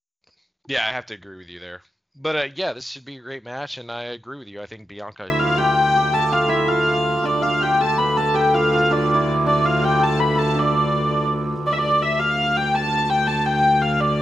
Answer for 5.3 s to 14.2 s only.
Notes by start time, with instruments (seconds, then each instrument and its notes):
Already playing: viola da gamba D2, hammered dulcimer D4 E4 G4 A4 B4
5.39 hammered dulcimer F4, hurdy-gurdy F5
5.58 hammered dulcimer G4, hurdy-gurdy G5
5.96 hammered dulcimer G4
6.13 hammered dulcimer A4, hurdy-gurdy A5
6.32 hammered dulcimer F4, hurdy-gurdy F5
6.48 hammered dulcimer E4, hurdy-gurdy E5
6.68 hammered dulcimer F4, hurdy-gurdy F5
7.23 viola da gamba D2, hammered dulcimer D4, hurdy-gurdy D5
7.42 hammered dulcimer F4, hurdy-gurdy F5
7.61 hammered dulcimer G4, hurdy-gurdy G5
7.81 hammered dulcimer A4, hurdy-gurdy A5
7.98 hammered dulcimer B4, hurdy-gurdy B5
8.17 hammered dulcimer A4, hurdy-gurdy A5
8.34 hammered dulcimer G4, hurdy-gurdy G5
8.54 hammered dulcimer F4, hurdy-gurdy F5
8.73 hammered dulcimer F4, hurdy-gurdy F5
8.91 hammered dulcimer D4, hurdy-gurdy D5
9.14 hammered dulcimer E4
9.46 hammered dulcimer D4, hurdy-gurdy D5
9.64 hammered dulcimer F4, hurdy-gurdy F5
9.82 hammered dulcimer G4, hurdy-gurdy G5
10.00 hammered dulcimer A4, hurdy-gurdy A5
10.19 hammered dulcimer B4, hurdy-gurdy B5
10.35 hammered dulcimer A4, hurdy-gurdy A5
10.55 hammered dulcimer D4
10.59 hurdy-gurdy D5
11.64 viola da gamba D2, hurdy-gurdy D5
11.73 hurdy-gurdy E5
11.78 hurdy-gurdy D5
12.03 hurdy-gurdy E5
12.19 hurdy-gurdy F5
12.57 hurdy-gurdy G5
12.75 hurdy-gurdy A5
13.10 hurdy-gurdy G5
13.27 hurdy-gurdy A5
13.46 hurdy-gurdy G5
13.81 hurdy-gurdy F5
14.01 hurdy-gurdy D5